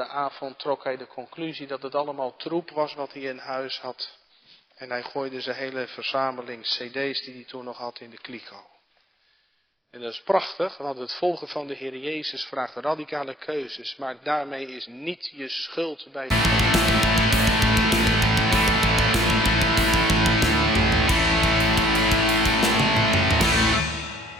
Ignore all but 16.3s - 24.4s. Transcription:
16.30 17.05 A2 medium
16.30 17.04 E3 medium
16.30 17.01 A3 loud
16.30 kick medium
16.45 16.67 A1 medium
16.45 kick medium
16.59 kick medium
16.74 16.96 A1 medium
16.74 kick medium
16.74 snare loud
16.74 open hi-hat medium
16.88 kick medium
17.02 17.25 A1 medium
17.02 18.51 A2 medium
17.02 18.53 E3 medium
17.02 18.55 A3 medium
17.02 kick medium
17.18 kick medium
17.32 17.54 A1 medium
17.32 kick medium
17.32 open hi-hat medium
17.47 kick medium
17.62 17.84 A1 medium
17.62 kick medium
17.77 kick medium
17.92 18.38 A1 medium
17.92 kick medium
17.92 snare loud
17.92 open hi-hat soft
18.07 kick medium
18.22 kick medium
18.37 kick medium
18.51 18.75 A1 medium
18.51 19.43 A2 medium
18.51 19.44 E3 loud
18.51 19.43 A3 loud
18.51 kick medium
18.51 open hi-hat soft
18.68 kick medium
18.83 19.06 A1 medium
18.83 kick medium
18.99 kick medium
19.14 19.37 A1 medium
19.14 kick medium
19.14 snare loud
19.14 open hi-hat medium
19.30 kick medium
19.44 19.69 A1 medium
19.44 21.06 A2 medium
19.44 21.08 E3 medium
19.44 21.06 A3 medium
19.44 kick medium
19.62 kick medium
19.77 20.01 A1 medium
19.77 kick medium
19.77 open hi-hat soft
19.94 kick medium
20.10 20.34 A1 medium
20.10 kick medium
20.26 kick medium
20.42 20.67 D2 medium
20.42 kick medium
20.42 snare medium
20.75 21.00 A1 medium
20.75 mid tom medium
20.92 floor tom medium
21.07 23.29 A1 medium
21.07 23.40 A2 medium
21.07 23.42 E3 medium
21.07 kick medium
21.07 crash medium
21.12 23.44 A3 medium
21.43 kick medium
21.43 crash soft
21.60 crash soft
21.77 kick medium
21.77 crash soft
21.95 crash soft
22.12 kick medium
22.12 crash soft
22.29 crash soft
22.45 kick medium
22.45 crash soft
22.63 snare medium
22.80 high tom medium
22.96 mid tom medium
23.13 mid tom medium
23.31 floor tom loud
23.40 23.69 A1 medium
23.40 23.71 A2 medium
23.40 23.72 E3 medium
23.40 23.73 A3 medium
23.40 kick loud
23.40 snare medium
23.40 crash loud

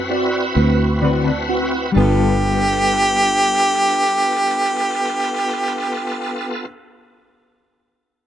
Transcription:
0.00 0.52 F#2 medium
0.00 1.91 C4 medium
0.00 1.91 E4 medium
0.00 1.92 F#4 medium
0.00 1.91 B4 medium
0.09 0.44 C4 medium
0.09 0.44 E4 medium
0.09 0.44 F#4 medium
0.09 0.44 D5 medium
0.55 1.92 D2 medium
0.55 0.90 C4 medium
0.55 0.84 C4 soft
0.55 0.90 E4 medium
0.55 0.90 F#4 medium
0.55 0.84 F#4 soft
0.55 0.83 B4 soft
0.55 0.90 B4 medium
1.01 1.30 D3 medium
1.01 1.36 C4 medium
1.01 1.30 C4 medium
1.01 1.36 E4 medium
1.01 1.36 F#4 medium
1.01 1.31 F#4 medium
1.01 1.31 B4 medium
1.01 1.37 D5 medium
1.01 1.23 B5 medium
1.24 1.46 A5 medium
1.48 1.84 C4 medium
1.48 1.84 E4 medium
1.48 1.84 F#4 medium
1.48 1.84 B4 medium
1.48 1.92 F#5 soft
1.92 6.67 G3 medium
1.92 6.66 B3 medium
1.92 6.65 D4 medium
1.92 6.66 F4 medium
1.92 6.65 A4 medium
1.96 6.67 G1 medium
1.96 6.72 B3 medium
1.96 6.68 G4 loud
1.96 6.67 A4 medium
1.96 6.69 B4 medium
2.01 6.75 F4 medium
2.01 6.79 A4 medium

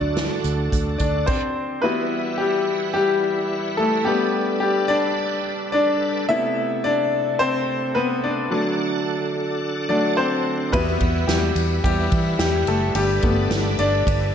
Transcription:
0.00 0.28 D2 medium
0.00 1.28 D3 medium
0.00 1.87 D3 medium
0.00 1.86 F#3 soft
0.00 1.86 A3 medium
0.00 0.99 D4 medium
0.00 1.28 D4 medium
0.00 1.27 F#4 medium
0.00 1.28 A4 medium
0.00 0.97 D5 medium
0.17 snare loud
0.17 closed hi-hat medium
0.44 0.68 D2 medium
0.44 closed hi-hat medium
0.72 0.95 D2 loud
0.72 kick medium
0.72 closed hi-hat medium
0.98 1.23 D2 medium
0.98 1.27 D4 medium
0.98 1.28 D5 medium
0.98 kick medium
0.98 closed hi-hat medium
1.26 1.80 C4 medium
1.26 1.85 C5 medium
1.26 kick loud
1.26 crash medium
1.82 4.05 E3 medium
1.82 2.38 G3 medium
1.82 4.04 G3 medium
1.82 2.36 B3 medium
1.82 4.02 E4 medium
1.82 4.05 E4 medium
1.82 4.02 F#4 medium
1.82 2.40 B4 medium
1.82 4.04 F#5 medium
2.38 2.92 G3 medium
2.38 2.92 G4 medium
2.94 3.75 G3 medium
2.94 3.74 G4 loud
3.77 4.05 A3 medium
3.77 4.04 A4 medium
4.05 4.58 G3 medium
4.05 6.26 G3 medium
4.05 6.25 A3 medium
4.05 6.25 B3 medium
4.05 6.27 D4 medium
4.05 4.59 G4 medium
4.05 6.27 A4 medium
4.05 6.26 B4 medium
4.60 4.88 G3 medium
4.60 4.87 G4 medium
4.88 5.69 D4 medium
4.88 5.71 D5 loud
5.72 6.25 D4 medium
5.72 6.24 D5 loud
6.29 8.49 C3 medium
6.29 6.66 C3 medium
6.29 8.49 A3 medium
6.29 6.66 A3 medium
6.29 6.67 B3 medium
6.29 6.81 E4 medium
6.29 6.80 E5 loud
6.84 7.37 D4 medium
6.84 7.42 D5 loud
7.39 7.92 C4 medium
7.39 7.97 C5 loud
7.95 8.22 B3 medium
7.95 8.24 B4 loud
8.24 8.50 D4 medium
8.24 9.31 D5 medium
8.51 10.72 D3 medium
8.51 8.88 F#3 medium
8.51 8.88 A3 medium
8.51 10.72 D4 medium
8.51 8.89 D4 medium
8.51 10.72 A4 medium
8.51 12.92 F#5 medium
9.89 10.15 F#3 medium
9.89 10.15 A3 soft
9.89 10.16 D4 medium
9.89 10.15 D5 medium
10.17 10.70 C4 medium
10.17 10.75 C5 medium
10.72 10.96 E2 loud
10.72 12.94 E3 medium
10.72 11.27 G3 medium
10.72 12.94 G3 medium
10.72 11.25 B3 medium
10.72 12.92 E4 medium
10.72 12.94 E4 medium
10.72 12.92 F#4 medium
10.72 11.30 B4 medium
10.72 kick loud
10.72 ride medium
11.00 11.24 E2 medium
11.00 kick medium
11.00 ride medium
11.27 11.51 E2 loud
11.27 11.81 G3 medium
11.27 11.82 G4 medium
11.27 snare loud
11.27 ride medium
11.27 tambourine medium
11.55 11.79 E2 loud
11.55 ride medium
11.84 12.07 E2 loud
11.84 12.37 G3 medium
11.84 12.38 G4 medium
11.84 kick loud
11.84 ride medium
12.12 12.35 E3 medium
12.12 kick loud
12.12 ride medium
12.39 12.62 E2 loud
12.39 12.66 G3 medium
12.39 12.66 G4 medium
12.39 snare loud
12.39 ride medium
12.39 tambourine loud
12.66 12.90 F#1 medium
12.66 12.94 A3 medium
12.66 12.97 A4 medium
12.66 ride medium
12.95 13.18 G1 loud
12.95 14.35 G3 medium
12.95 13.22 G3 medium
12.95 14.35 D4 medium
12.95 13.82 G4 loud
12.95 14.35 A4 medium
12.95 14.35 B4 medium
12.95 ride medium
13.22 13.46 G1 medium
13.22 14.03 G3 medium
13.22 14.03 A3 medium
13.22 14.03 B3 medium
13.22 kick medium
13.22 ride medium
13.51 13.74 G1 loud
13.51 snare loud
13.51 ride medium
13.51 tambourine medium
13.79 14.02 G1 loud
13.79 14.35 D4 medium
13.79 14.35 D5 loud
13.79 ride medium
14.07 14.30 G1 loud
14.07 kick loud
14.07 ride medium

